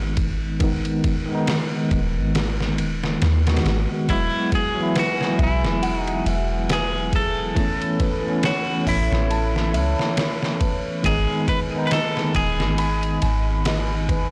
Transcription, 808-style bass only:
Already playing: G#1
1.91 D#1
2.17 G#1
2.79 D#1
3.22 D#2
3.65 G#1
4.09 E1
5.39 B1
5.63 E1
6.26 E1
8.87 A1
9.12 A1
9.73 C#2
11.04 G#1
12.35 D#1
12.60 G#1
13.23 G#1

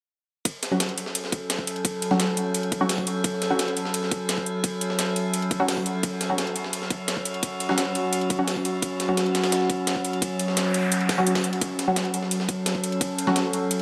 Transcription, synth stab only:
0.71 F#3 C#4 F#4
2.11 F#3 C#4 F#4
2.81 F#3 C#4 F#4
3.50 F#3 C#4 F#4
5.60 F#3 C#4 F#4
6.30 F#3 C#4 F#4
7.69 F#3 C#4 F#4
8.39 F#3 C#4 F#4
9.09 F#3 C#4 F#4
11.18 F#3 C#4 F#4
11.88 F#3 C#4 F#4
13.27 F#3 C#4 F#4

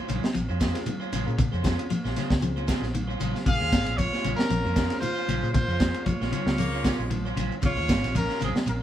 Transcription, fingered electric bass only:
0.10 A#1
0.35 A#1
0.50 F2
1.13 A#1
1.27 A#2
1.53 F2
2.05 A#1
2.31 C#2
2.82 A#1
3.20 A#1
3.46 A#1
3.61 D#2
3.72 G#1
3.87 A#1
4.25 A#1
4.51 A#1
4.65 F2
5.28 A#1
5.43 A#2
5.68 F2
6.21 A#1
6.46 C#2
6.99 A#1
7.36 A#1
7.63 A#1
7.77 D#2
7.89 G#1
8.04 A#1
8.42 A#1
8.56 muted fingered electric bass stroke
8.69 A#1

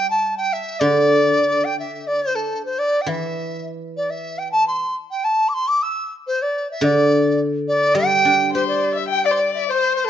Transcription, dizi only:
0.10 A5
0.37 G5
0.52 E5
0.79 D5
1.64 G5
1.79 E5
2.07 D5
2.22 C5
2.35 A4
2.65 C5
2.78 D5
3.01 G5
3.08 E5
3.96 D5
4.10 E5
4.38 G5
4.51 A5
4.67 C6
5.10 G5
5.24 A5
5.48 D6
5.53 C6
5.67 D6
5.82 E6
6.27 C5
6.42 D5
6.71 E5
6.83 D5
7.67 D5
7.95 G5
8.54 C5
8.67 D5
8.97 E5
9.10 G5
9.25 D5
9.54 E5
9.68 C5
9.95 C5
10.04 A4

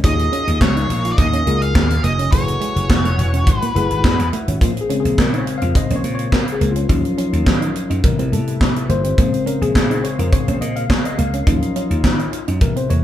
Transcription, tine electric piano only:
0.04 F4 F#4 G#4 C#5
1.47 F4 F#4 G#4 A#4
2.32 E4 G#4 A4 B4
3.75 E4 G#4 A4 B4 B5
4.04 G#5
4.32 E5
4.62 F4
4.81 G#4
4.89 C#3 G#3 C4
5.00 G#4
5.19 A#4
5.38 C#5
5.58 F5
5.76 D#5
5.96 C#5
6.15 C#5
6.33 A#4
6.52 G#4
6.71 F4
6.89 F3 F#3 C#4
8.03 C3 G3 B3 A#4
8.33 A4
8.90 C5
9.18 C#3 G#3 C4
9.47 A#4
9.62 G#4
10.04 C#5
10.19 A#4
10.32 C#5
10.61 D#5
10.76 F5
10.90 C#5
11.05 D#5
11.19 F5
11.46 F3 F#3 C#4
12.61 C3 G3 B3 A#4
12.76 C5
12.90 C#5

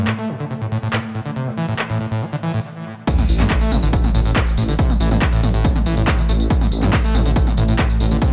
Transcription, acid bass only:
0.07 A2
0.18 A3
0.29 A2
0.40 D3
0.50 C3
0.61 A2
0.72 A2
0.83 A2
0.93 A2
1.14 A2
1.25 D3
1.36 C3
1.47 A2
1.57 E3
1.68 A2
1.90 A2
2.00 A2
2.11 A2
2.22 A3
2.32 D3
2.43 E3
2.54 A2
3.07 A2
3.18 A2
3.40 G2
3.50 A2
3.61 A3
3.72 A2
3.83 D3
3.93 C3
4.04 A2
4.15 A2
4.25 A2
4.36 A2
4.57 A2
4.68 D3
4.79 C3
4.90 A2
5.00 E3
5.11 A2
5.33 A2
5.43 A2
5.54 A2
5.65 A3
5.76 D3
5.86 E3
5.97 A2
6.07 A2
6.18 D3
6.29 A3
6.50 A2
6.61 A2
6.83 G2
6.93 A2
7.04 A3
7.15 A2
7.26 D3
7.36 C3
7.47 A2
7.57 A2
7.68 A2
7.79 A2
8.00 A2
8.11 D3
8.22 C3

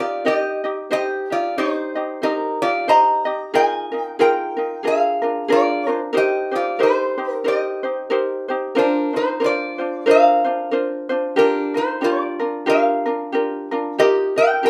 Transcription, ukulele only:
0.00 D#4 G4
0.25 D#4 G4 A#4 D#5
0.64 D#4 G4 D#5
0.91 D#4 G4 C5 D#5
1.30 D#4 G4
1.58 D#4 G4 C5 D#5
1.95 D#4 G4 D#5
2.22 D#4 G4 C5 D#5
2.62 D#4 G4
2.88 D#4 G4 C5 D#5
3.25 D#4 G4 D#5
3.54 D#4 F4 G#4 A#4
3.92 D#4 F4 A#4
4.19 D#4 F4 G#4 A#4
4.57 D#4 F4 A#4
4.83 D4 F4 G#4 A#4
5.22 D4 F4 A#4
5.48 D4 F4 G#4 A#4
5.87 D4 F4 A#4
6.13 D#4 G4 A#4 C5
6.51 D#4 G4 C5
6.79 D#4 G4 A#4 C5
7.18 D#4 G4 C5
7.44 D#4 G4 A#4 C5
7.83 D#4 G4 C5
8.10 D#4 G4 A#4 C5
8.48 D#4 G4 C5
8.75 D4 F4 A#4 C5
9.13 F4 C5
9.40 D4 F4 A#4 C5
9.78 D4 F4 C5
10.06 D4 F4 A#4 C5
10.44 D4 F4 C5
10.71 D4 F4 A#4 C5
11.09 D4 F4 C5
11.36 D4 F4 G4 A#4
11.74 F4 A#4
12.01 D4 F4 G4 A#4
12.39 D4 F4 A#4
12.66 D4 F4 G4 A#4
13.06 D4 F4 A#4
13.32 D4 F4 G4 A#4
13.71 D4 F4 A#4
13.98 D#4 F4 G4 A#4
14.36 D#4 F4 A#4
14.63 D#4 F4 G4 A#4

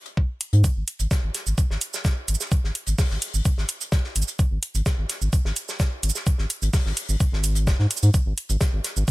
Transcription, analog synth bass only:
0.53 G#2
0.76 G#1
1.00 G#1
1.23 G#1
1.47 G#1
1.70 G#1
2.28 G#1
2.64 G#1
2.87 G#1
3.11 G#1
3.34 G#1
3.58 G#1
4.16 G#1
4.51 G#1
4.75 G#1
4.98 G#1
5.22 G#1
5.45 G#1
6.03 G#1
6.39 G#1
6.62 G#1
6.86 G#1
7.09 G#1
7.32 G#1
7.67 F#1
7.79 G#2
8.03 G#2
8.26 G#1
8.50 G#1
8.73 G#1
8.97 G#1

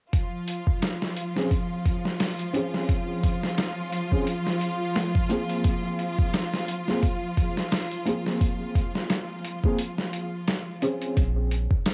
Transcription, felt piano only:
1.36 C4 C#4 G#4
2.53 C4 C#4 G#4
4.12 C4 C#4 G#4
5.29 A#3 C4 G#4
6.88 A#3 C4 G#4
8.05 A#3 C4 G#4
9.63 A#3 C4 G#4
10.82 C4 C#4 G#4

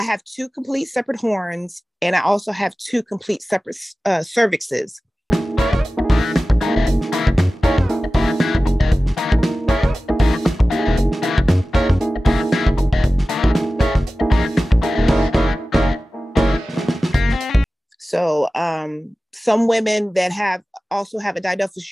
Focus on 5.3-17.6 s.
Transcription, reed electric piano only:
Already playing: A#3 D#4 E4 G#4
5.97 A#3 D#4 E4 F#4
6.04 G#4
6.61 G#3 D#4 E4 G#4
6.67 A#3
7.64 A#3 D#4 E4 G#4
7.89 A#3 D#4 E4 G#4
8.15 A#3 D#4 E4 G4
8.22 G#4
9.32 A#3 D#4 E4 G#4
9.39 A#4
10.09 A#3 D#4 E4 G#4
10.72 A#3 D#4 E4 G4
10.79 G#4
11.75 A#3 D#4 E4 G#4
12.00 A#3 D#4 E4 G#4
12.26 A#3 D#4 E4 G#4
13.44 A#3 D#4 E4 F#4
13.50 G#4
14.21 A#3 D#4 E4 G#4
14.83 A#3 D#4 E4 G#4
15.08 A#3 D#4 E4 G#4
15.34 A#3 D#4 E4 G#4
15.75 A#3 D#4 E4 G#4
16.37 A#3 D#4 E4 G#4

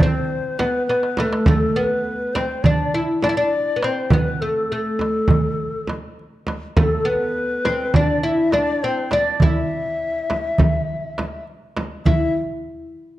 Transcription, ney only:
0.00 C5
0.58 B4
0.87 B4
1.47 A4
1.76 B4
2.33 C5
2.63 D5
3.22 D5
3.38 D5
3.82 C5
4.11 B4
4.41 A4
4.71 A4 A#4
6.76 A#4
6.81 A4
7.06 B4
7.95 D5
8.25 E5
8.52 D5
8.83 C5
9.11 E5
9.16 D5
9.42 E5
12.06 E5

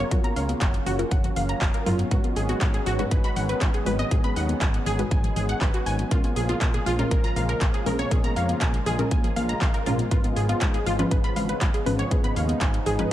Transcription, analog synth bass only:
0.11 F#2
0.36 C#2
0.61 F#1
0.86 F#1
1.11 F#1
1.36 F#1
1.61 F#1
1.86 F#1
2.11 G#1
2.36 G#1
2.61 G#2
2.86 G#1
3.11 G#1
3.36 G#1
3.61 G#1
3.86 G#1
4.11 G#2
4.36 D#2
4.61 G#1
4.86 G#1
5.11 G#1
5.36 G#1
5.61 G#1
5.86 G#1
6.11 A#1
6.36 A#1
6.61 A#2
6.86 A#1
7.11 A#1
7.36 A#1
7.61 A#1
7.86 A#1
8.11 A#2
8.36 F2
8.61 A#1
8.86 A#1
9.11 A#1
9.36 A#1
9.61 A#1
9.86 A#1
10.11 G#1
10.36 G#1
10.61 G#2
10.86 G#1
11.11 G#1
11.36 G#1
11.61 G#1
11.86 G#1
12.11 G#2
12.36 D#2
12.61 G#1
12.86 G#1

